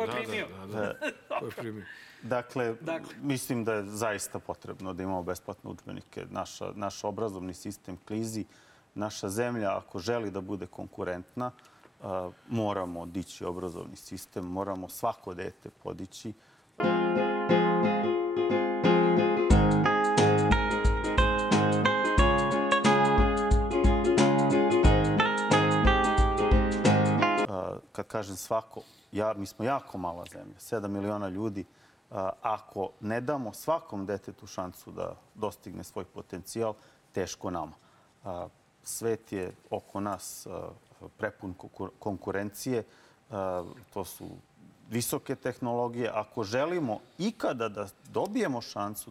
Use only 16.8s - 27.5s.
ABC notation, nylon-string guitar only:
X:1
M:4/4
L:1/16
Q:"Swing 16ths" 1/4=90
K:Ab
V:1 name="Nylon-string guitar"
[F,A,CFA]2 [A,CFA]2 [F,A,CFA]2 [A,CFA] [CFA]2 [CFA] [A,CFA]2 [F,A,CFA]2 [A,CFA] [CFA] | [A,,E,A,CEA]2 [A,CEA]2 [A,,E,A,CEA]2 [A,CEA] [A,CEA]2 [A,CEA] [A,CEA]2 [A,,E,A,CEA]2 [A,CEA] [A,CEA] | [D,A,DFA]2 [A,DFA]2 [D,A,DFA]2 [A,DFA]3 [DFA] [A,DFA] [DFA] [D,A,DFA]2 [A,DFA] [DFA] | [A,,E,A,CEA]2 [A,CEA]2 [A,,E,A,CEA]2 [A,CEA] [A,CE]2 [A,CEA] [A,CE]2 [A,,E,A,CE]2 [A,CEA] [A,CEA] |]